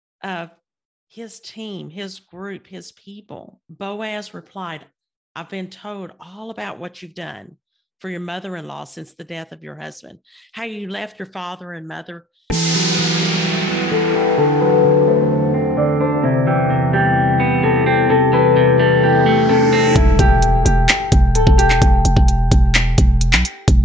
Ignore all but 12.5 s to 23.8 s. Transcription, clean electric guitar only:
12.52 12.97 E3 medium
12.75 13.91 F#3 medium
12.98 13.90 E3 medium
13.21 14.38 G3 medium
13.68 14.38 B3 medium
13.91 14.38 E3 medium
14.15 14.38 E4 medium
14.38 14.83 D3 medium
14.61 15.77 F#3 medium
14.84 15.76 D3 medium
15.07 16.24 A3 medium
15.54 16.00 C4 medium
15.77 16.24 D3 medium
16.00 16.24 D4 medium
16.24 16.69 C3 medium
16.47 17.63 E3 medium
16.70 17.62 C3 medium
16.93 18.10 G3 medium
17.40 17.86 B3 medium
17.63 18.09 C3 medium
17.86 18.10 C4 medium
18.10 18.55 C3 medium
18.33 19.49 E3 medium
18.56 19.48 C3 medium
18.79 19.26 G3 medium
19.26 19.96 A3 medium
19.49 19.96 C3 medium
19.73 19.96 C4 medium

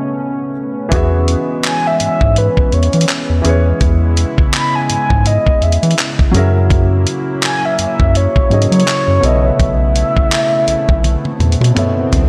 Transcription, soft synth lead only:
0.00 0.56 D#5 loud
1.66 1.88 G#5 loud
1.87 2.01 E5 loud
2.02 2.39 E5 loud
2.38 2.75 B4 medium
2.74 3.09 C#5 medium
4.55 4.77 B5 loud
4.75 4.90 G#5 loud
4.91 5.28 G#5 loud
5.27 5.65 D#5 medium
5.63 5.99 E5 medium
7.44 7.67 G#5 loud
7.65 7.80 E5 loud
7.80 8.18 E5 loud
8.17 8.73 C#5 loud
8.74 9.27 C#5 medium
9.25 9.47 D#5 medium
9.46 11.77 E5 loud

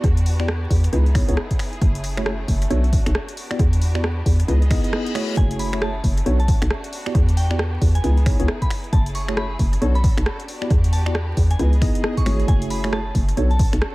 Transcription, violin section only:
0.00 1.80 B3 medium
0.00 0.91 D4 medium
0.00 0.91 F#4 medium
0.00 0.92 G4 medium
0.93 1.81 D#4 medium
0.93 2.69 E4 medium
0.93 2.69 G#4 medium
1.82 3.36 A3 medium
1.82 3.36 C#4 medium
2.70 3.36 D4 medium
2.70 3.36 F#4 medium
3.37 5.35 B3 medium
3.37 4.47 D4 medium
3.37 4.47 F#4 medium
3.37 4.47 G4 medium
4.48 6.24 G#4 medium
4.48 5.36 D#5 medium
5.37 6.91 A3 medium
5.37 6.91 C#4 medium
5.37 6.25 E4 medium
6.26 8.02 D4 medium
6.26 8.02 F#4 medium
6.92 8.91 B3 medium
6.92 8.03 G4 medium
8.04 8.92 D#4 medium
8.04 9.80 E4 medium
8.04 8.91 G#4 medium
8.92 9.81 A3 medium
8.92 10.47 C#4 medium
8.92 9.81 G#4 medium
9.82 11.58 D4 medium
9.82 10.47 F#4 medium
9.82 10.48 A4 medium
10.48 12.46 B3 medium
10.48 11.58 F#4 medium
10.48 11.58 G4 medium
11.59 13.35 G#4 medium
11.59 12.47 D#5 medium
12.48 13.36 A3 medium
12.48 13.36 C#4 medium
13.37 13.95 C#4 medium
13.37 13.95 D4 medium
13.37 13.95 F#4 medium
13.37 13.95 A4 medium

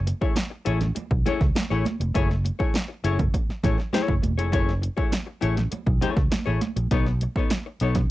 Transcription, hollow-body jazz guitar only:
0.07 muted hollow-body jazz guitar stroke soft
0.21 0.34 A3 medium
0.21 0.35 E4 medium
0.21 0.36 G#4 medium
0.21 0.35 C#5 medium
0.36 muted hollow-body jazz guitar stroke soft
0.50 muted hollow-body jazz guitar stroke soft
0.65 0.85 A3 medium
0.65 0.80 E4 medium
0.65 0.80 G#4 medium
0.65 0.79 C#5 medium
0.80 muted hollow-body jazz guitar stroke soft
0.95 muted hollow-body jazz guitar stroke soft
1.11 muted hollow-body jazz guitar stroke medium
1.26 1.45 A3 medium
1.26 1.41 E4 medium
1.26 1.40 G#4 medium
1.26 1.40 C#5 medium
1.41 muted hollow-body jazz guitar stroke soft
1.55 muted hollow-body jazz guitar stroke soft
1.70 1.84 A3 medium
1.70 1.85 E4 medium
1.70 1.85 G#4 medium
1.70 1.86 C#5 medium
1.86 muted hollow-body jazz guitar stroke soft
2.00 muted hollow-body jazz guitar stroke soft
2.14 2.34 A3 medium
2.14 2.30 E4 medium
2.14 2.29 G#4 medium
2.14 2.29 C#5 medium
2.30 muted hollow-body jazz guitar stroke soft
2.44 muted hollow-body jazz guitar stroke soft
2.59 2.73 A3 soft
2.59 2.74 E4 medium
2.59 2.74 G#4 medium
2.59 2.74 C#5 medium
2.74 muted hollow-body jazz guitar stroke soft
2.88 muted hollow-body jazz guitar stroke soft
3.04 3.23 A3 medium
3.04 3.19 E4 medium
3.04 3.19 G#4 medium
3.04 3.18 C#5 medium
3.19 muted hollow-body jazz guitar stroke soft
3.34 muted hollow-body jazz guitar stroke medium
3.63 3.79 A3 medium
3.63 3.78 E4 medium
3.63 3.78 G#4 medium
3.63 3.77 C#5 medium
3.78 muted hollow-body jazz guitar stroke medium
3.93 4.13 A3 medium
3.93 4.13 E4 loud
3.93 4.14 G#4 loud
3.93 4.14 C#5 loud
4.22 muted hollow-body jazz guitar stroke soft
4.38 4.51 A3 medium
4.38 4.51 E4 medium
4.38 4.52 G#4 medium
4.38 4.52 C#5 medium
4.52 4.72 A3 medium
4.52 4.72 E4 medium
4.52 4.73 G#4 loud
4.52 4.73 C#5 loud
4.82 muted hollow-body jazz guitar stroke soft
4.97 5.11 A3 soft
4.97 5.11 E4 medium
4.97 5.12 G#4 medium
4.97 5.12 C#5 medium
5.12 muted hollow-body jazz guitar stroke soft
5.27 muted hollow-body jazz guitar stroke soft
5.41 5.61 A3 medium
5.41 5.57 E4 medium
5.41 5.56 G#4 medium
5.41 5.55 C#5 medium
5.56 muted hollow-body jazz guitar stroke soft
5.71 muted hollow-body jazz guitar stroke soft
5.86 muted hollow-body jazz guitar stroke medium
6.01 6.21 A3 medium
6.01 6.16 E4 medium
6.01 6.16 G#4 medium
6.01 6.15 C#5 loud
6.16 muted hollow-body jazz guitar stroke soft
6.31 muted hollow-body jazz guitar stroke soft
6.46 6.60 A3 medium
6.46 6.61 E4 medium
6.46 6.61 G#4 medium
6.46 6.61 C#5 medium
6.61 muted hollow-body jazz guitar stroke soft
6.76 muted hollow-body jazz guitar stroke soft
6.91 7.11 B3 medium
6.91 7.06 D#4 medium
6.91 7.05 A4 medium
6.91 7.05 C#5 loud
7.06 muted hollow-body jazz guitar stroke soft
7.22 muted hollow-body jazz guitar stroke soft
7.37 7.50 B3 medium
7.37 7.51 D#4 medium
7.37 7.51 A4 medium
7.37 7.51 C#5 medium
7.52 muted hollow-body jazz guitar stroke soft
7.66 muted hollow-body jazz guitar stroke medium
7.81 8.00 B3 medium
7.81 7.96 D#4 medium
7.81 7.96 A4 medium
7.81 7.95 C#5 medium
7.97 muted hollow-body jazz guitar stroke medium

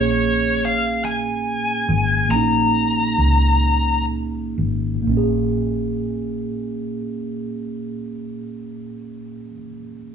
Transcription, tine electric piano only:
0.00 2.23 A#2 medium
0.00 2.24 A#3 medium
0.00 2.26 C#4 medium
0.00 2.28 G#4 medium
2.25 4.94 A#2 medium
2.29 5.01 A#3 medium
2.29 5.03 C#4 soft
2.36 5.05 D#4 medium
4.95 9.46 A#2 medium
5.02 9.50 A#3 medium
5.09 9.53 C#4 medium
5.17 9.57 G#4 medium

